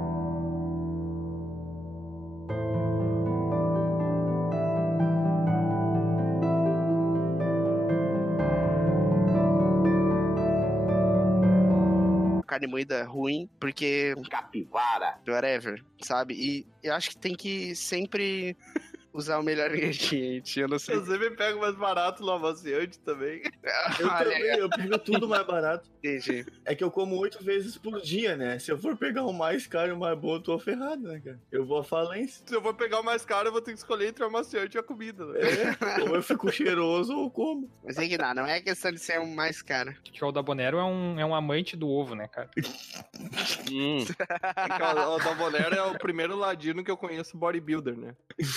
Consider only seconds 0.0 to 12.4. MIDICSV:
0, 0, Header, 1, 2, 480
1, 0, Start_track
1, 0, Tempo, 1071429
1, 1115, Tempo, 1001669
1, 1116, Time_signature, 3, 2, 24, 8
1, 2075, Tempo, 967742
1, 4475, Tempo, 1006711
1, 4955, Tempo, 1083032
1, 5879, End_track
2, 0, Start_track
2, 0, Title_t, "Harp"
2, 0, Program_c, 0, 46
2, 0, Note_on_c, 0, 40, 56
2, 0, Note_on_c, 0, 57, 39
2, 0, Note_on_c, 0, 59, 39
2, 0, Note_on_c, 0, 62, 40
2, 0, Note_on_c, 0, 71, 57
2, 0, Note_on_c, 0, 74, 76
2, 0, Note_on_c, 0, 76, 69
2, 496, Note_off_c, 0, 76, 0
2, 931, Note_off_c, 0, 74, 0
2, 1114, Note_on_c, 0, 45, 51
2, 1118, Note_on_c, 0, 72, 58
2, 1120, Note_off_c, 0, 40, 0
2, 1234, Note_on_c, 0, 52, 40
2, 1358, Note_on_c, 0, 55, 38
2, 1408, Note_off_c, 0, 57, 0
2, 1414, Note_off_c, 0, 59, 0
2, 1419, Note_off_c, 0, 62, 0
2, 1430, Note_off_c, 0, 71, 0
2, 1483, Note_on_c, 0, 59, 46
2, 1605, Note_on_c, 0, 62, 38
2, 1606, Note_on_c, 0, 74, 56
2, 1720, Note_on_c, 0, 67, 44
2, 1831, Note_off_c, 0, 62, 0
2, 1837, Note_on_c, 0, 62, 43
2, 1963, Note_off_c, 0, 59, 0
2, 1969, Note_on_c, 0, 59, 38
2, 2079, Note_off_c, 0, 52, 0
2, 2084, Note_on_c, 0, 52, 39
2, 2087, Note_on_c, 0, 76, 72
2, 2204, Note_off_c, 0, 55, 0
2, 2210, Note_on_c, 0, 55, 43
2, 2316, Note_off_c, 0, 52, 0
2, 2322, Note_on_c, 0, 52, 42
2, 2325, Note_on_c, 0, 79, 62
2, 2443, Note_off_c, 0, 55, 0
2, 2449, Note_on_c, 0, 55, 37
2, 2554, Note_off_c, 0, 45, 0
2, 2558, Note_on_c, 0, 78, 66
2, 2560, Note_on_c, 0, 45, 52
2, 2571, Note_off_c, 0, 62, 0
2, 2575, Note_off_c, 0, 52, 0
2, 2575, Note_off_c, 0, 74, 0
2, 2676, Note_on_c, 0, 52, 41
2, 2789, Note_off_c, 0, 55, 0
2, 2795, Note_on_c, 0, 55, 40
2, 2912, Note_on_c, 0, 60, 46
2, 3019, Note_off_c, 0, 72, 0
2, 3026, Note_off_c, 0, 76, 0
2, 3030, Note_on_c, 0, 64, 44
2, 3033, Note_on_c, 0, 76, 70
2, 3141, Note_off_c, 0, 67, 0
2, 3147, Note_on_c, 0, 67, 45
2, 3262, Note_off_c, 0, 64, 0
2, 3268, Note_on_c, 0, 64, 46
2, 3370, Note_off_c, 0, 78, 0
2, 3386, Note_off_c, 0, 60, 0
2, 3392, Note_on_c, 0, 60, 44
2, 3511, Note_off_c, 0, 52, 0
2, 3515, Note_on_c, 0, 52, 42
2, 3517, Note_on_c, 0, 74, 68
2, 3637, Note_off_c, 0, 55, 0
2, 3643, Note_on_c, 0, 55, 49
2, 3758, Note_off_c, 0, 52, 0
2, 3761, Note_on_c, 0, 72, 72
2, 3764, Note_on_c, 0, 52, 45
2, 3880, Note_off_c, 0, 55, 0
2, 3886, Note_on_c, 0, 55, 45
2, 3899, Note_off_c, 0, 59, 0
2, 3932, Note_off_c, 0, 74, 0
2, 4003, Note_off_c, 0, 72, 0
2, 4007, Note_on_c, 0, 38, 60
2, 4009, Note_on_c, 0, 72, 73
2, 4024, Note_off_c, 0, 52, 0
2, 4024, Note_off_c, 0, 67, 0
2, 4025, Note_off_c, 0, 55, 0
2, 4026, Note_off_c, 0, 45, 0
2, 4027, Note_off_c, 0, 79, 0
2, 4128, Note_on_c, 0, 45, 47
2, 4246, Note_on_c, 0, 54, 47
2, 4367, Note_on_c, 0, 57, 54
2, 4442, Note_off_c, 0, 76, 0
2, 4448, Note_on_c, 0, 76, 58
2, 4475, Note_off_c, 0, 64, 0
2, 4479, Note_on_c, 0, 64, 46
2, 4481, Note_on_c, 0, 74, 66
2, 4503, Note_off_c, 0, 76, 0
2, 4599, Note_on_c, 0, 66, 49
2, 4714, Note_off_c, 0, 64, 0
2, 4716, Note_off_c, 0, 74, 0
2, 4719, Note_on_c, 0, 64, 53
2, 4721, Note_on_c, 0, 74, 80
2, 4838, Note_off_c, 0, 57, 0
2, 4844, Note_on_c, 0, 57, 48
2, 4962, Note_off_c, 0, 45, 0
2, 4966, Note_on_c, 0, 45, 51
2, 4969, Note_on_c, 0, 76, 75
2, 5075, Note_off_c, 0, 54, 0
2, 5080, Note_on_c, 0, 54, 50
2, 5190, Note_off_c, 0, 45, 0
2, 5190, Note_off_c, 0, 74, 0
2, 5195, Note_on_c, 0, 45, 44
2, 5196, Note_on_c, 0, 74, 71
2, 5269, Note_off_c, 0, 60, 0
2, 5306, Note_off_c, 0, 54, 0
2, 5312, Note_on_c, 0, 54, 42
2, 5431, Note_off_c, 0, 72, 0
2, 5436, Note_on_c, 0, 72, 54
2, 5440, Note_on_c, 0, 33, 58
2, 5453, Note_off_c, 0, 38, 0
2, 5453, Note_off_c, 0, 54, 0
2, 5454, Note_off_c, 0, 74, 0
2, 5455, Note_off_c, 0, 45, 0
2, 5455, Note_off_c, 0, 66, 0
2, 5559, Note_on_c, 0, 40, 42
2, 5682, Note_on_c, 0, 55, 41
2, 5794, Note_off_c, 0, 57, 0
2, 5800, Note_on_c, 0, 57, 47
2, 5879, Note_off_c, 0, 33, 0
2, 5879, Note_off_c, 0, 40, 0
2, 5879, Note_off_c, 0, 55, 0
2, 5879, Note_off_c, 0, 57, 0
2, 5879, Note_off_c, 0, 64, 0
2, 5879, Note_off_c, 0, 72, 0
2, 5879, Note_off_c, 0, 76, 0
2, 5879, End_track
0, 0, End_of_file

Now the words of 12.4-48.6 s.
carne moída ruim, porque. Capivara. Whatever, sabe? E eu acho que tem que sempre usar o melhor ingrediente. Eu não sei. Eu sempre pego mais barato no amaciante também. Eu Olha também, eu pego tudo mais barato. Entendi. É que eu como oito vezes por dia, né? Se eu for pegar o mais caro e o mais bom, eu tô ferrado, né, cara? Eu vou à falência. Se eu for pegar o mais caro, eu vou ter que escolher entre o amaciante e a comida. Né? É, ou eu fico cheiroso ou como. Mas é que não, não é questão de ser o mais caro. Que o Dabonero é um, é um amante do ovo, né, cara? Hum, Porque o, o Dabonero é o primeiro ladino que eu conheço bodybuilder, né?